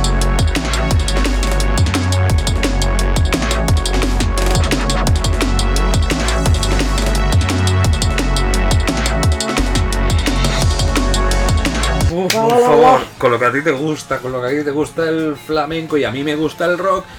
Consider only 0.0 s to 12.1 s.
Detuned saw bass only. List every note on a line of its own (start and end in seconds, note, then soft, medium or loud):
0.04 0.55 F#1 medium
0.91 1.76 G1 loud
1.78 2.28 F#2 loud
2.30 2.80 F#1 loud
2.82 3.32 F#1 loud
3.68 4.54 F#1 loud
5.07 5.58 F#1 loud
5.59 6.10 F#1 medium
6.46 7.31 G1 loud
7.32 7.83 F#2 loud
7.84 8.35 F#1 loud
8.36 8.87 F#1 medium
9.58 10.43 F#1 loud
10.62 11.13 F#1 loud
11.14 11.65 F#1 medium
12.01 12.09 G1 medium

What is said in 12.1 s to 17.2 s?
Uh, por favor, con lo que a ti te gusta, con lo que a ti te gusta el flamenco y a mí me gusta el rock,